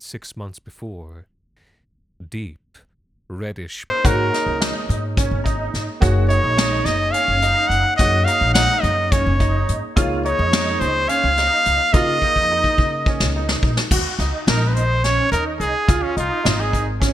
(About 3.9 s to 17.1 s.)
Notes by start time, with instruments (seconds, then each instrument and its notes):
Already playing: trumpet C5, tine electric piano C#5
4.04 upright bass G#2, tine electric piano A#3 D#4 G#4 C#5, grand piano F#4, trumpet A#4, kick, closed hi-hat
4.33 grand piano D#4, snare, closed hi-hat
4.46 upright bass C#2
4.61 grand piano D#4, snare, closed hi-hat
4.89 upright bass G#2, closed hi-hat
5.17 grand piano C#4, kick, closed hi-hat
5.31 upright bass G#1
5.44 grand piano D#4, tine electric piano A#5, kick, closed hi-hat
5.74 upright bass G#2, snare, closed hi-hat
6.01 upright bass F#1, tine electric piano A#3 D#4 G#4 C#5, grand piano F#4, kick, closed hi-hat
6.28 grand piano D#4, trumpet C#5, closed hi-hat
6.44 upright bass A#1
6.57 grand piano D#4, snare, closed hi-hat
6.85 upright bass F#1, trumpet D#5, snare, closed hi-hat
7.12 grand piano C#4, trumpet F5, closed hi-hat
7.28 upright bass F#1
7.42 grand piano D#4, closed hi-hat
7.68 upright bass F#1, trumpet F#5, closed hi-hat
7.96 upright bass F#2, tine electric piano A#3 D#4, grand piano F#4, trumpet D#5, kick, closed hi-hat
8.01 tine electric piano G#4 C#5
8.25 grand piano D#4, trumpet F5, closed hi-hat
8.41 upright bass A#1
8.53 grand piano D#4, trumpet F#5, snare, closed hi-hat
8.81 upright bass F#2, trumpet D#5, closed hi-hat
9.12 grand piano C#4, trumpet C#5, kick, closed hi-hat
9.27 upright bass F#1
9.40 grand piano D#4, kick, closed hi-hat
9.69 upright bass G#2, closed hi-hat
9.96 upright bass C#2, tine electric piano A#3 D#4 G#4 C#5, grand piano F4, kick, closed hi-hat
10.25 grand piano D#4, trumpet C#5, closed hi-hat
10.39 upright bass F2
10.53 grand piano D#4, snare, closed hi-hat
10.80 upright bass C#2, trumpet C5, closed hi-hat
11.09 grand piano C#4, trumpet F5, closed hi-hat
11.24 upright bass C#2
11.37 grand piano D#4, snare, closed hi-hat
11.65 upright bass C#2, closed hi-hat
11.93 upright bass C#3, tine electric piano A#3 D#4 G#4 A#4, grand piano F4, trumpet D#5, kick, closed hi-hat
12.22 grand piano D#4, kick
12.36 upright bass F2, kick
12.51 grand piano D#4
12.64 kick
12.78 upright bass C#3, kick
13.06 grand piano C#4, kick
13.20 upright bass C#2, snare
13.36 grand piano D#4
13.49 snare
13.63 upright bass A#1, kick
13.77 snare
13.91 upright bass D#2, grand piano F#4, kick, crash
14.19 upright bass C#2, grand piano D#4, snare, closed hi-hat
14.47 upright bass A#1, grand piano D#4, trumpet A#4, snare, closed hi-hat
14.67 trumpet B4
14.74 trumpet C5, closed hi-hat
15.04 grand piano C#4, trumpet C#5, snare, closed hi-hat
15.32 upright bass D#2, grand piano D#4, trumpet A#4, closed hi-hat
15.60 upright bass C2, trumpet G#4, closed hi-hat
15.88 upright bass C#2, grand piano F4, kick, closed hi-hat
16.03 trumpet C#4
16.16 upright bass C2, grand piano D#4, trumpet F4, closed hi-hat
16.44 upright bass G#1, grand piano D#4, snare, closed hi-hat
16.60 trumpet G#4
16.73 kick, closed hi-hat
17.00 grand piano C#4, kick, snare, closed hi-hat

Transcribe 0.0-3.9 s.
six months before. Deep, reddish,